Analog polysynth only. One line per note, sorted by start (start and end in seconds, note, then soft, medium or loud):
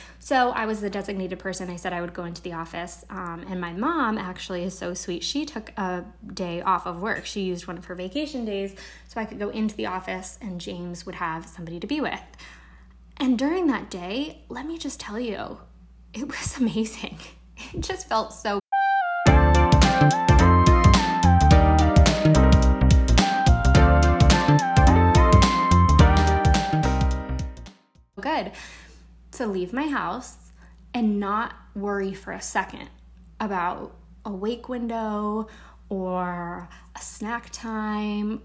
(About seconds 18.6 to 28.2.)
19.26 19.48 F4 medium
19.26 19.48 C5 medium
19.26 19.48 D5 loud
19.54 19.76 F4 medium
19.54 19.76 C5 medium
19.54 19.77 D5 medium
19.82 20.04 F4 medium
19.82 20.04 C5 medium
19.82 20.04 D5 medium
20.28 20.46 F4 medium
20.28 20.46 C5 medium
20.28 20.46 D5 medium
20.66 20.88 F4 medium
20.66 20.88 A4 medium
20.66 20.89 D#5 medium
21.51 21.72 D#4 medium
21.51 21.73 G4 medium
21.51 21.73 D5 loud
21.78 22.00 D#4 medium
21.78 22.01 G4 medium
21.78 22.01 D5 medium
23.75 23.97 F4 medium
23.75 23.97 C5 medium
23.75 23.97 D5 loud
24.02 24.25 F4 medium
24.02 24.25 C5 medium
24.02 24.25 D5 medium
24.30 24.52 F4 medium
24.30 24.53 C5 medium
24.30 24.53 D5 medium
24.76 24.94 F4 medium
24.76 24.94 C5 medium
24.76 24.94 D5 medium
25.14 25.37 F4 medium
25.14 25.37 A4 medium
25.14 25.37 D#5 medium
25.99 26.21 D#4 medium
25.99 26.21 G4 medium
25.99 26.21 D5 loud
26.27 26.49 D#4 medium
26.27 26.49 G4 medium
26.27 26.49 D5 medium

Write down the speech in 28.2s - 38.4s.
good to leave my house and not worry for a second about a wake window or a snack time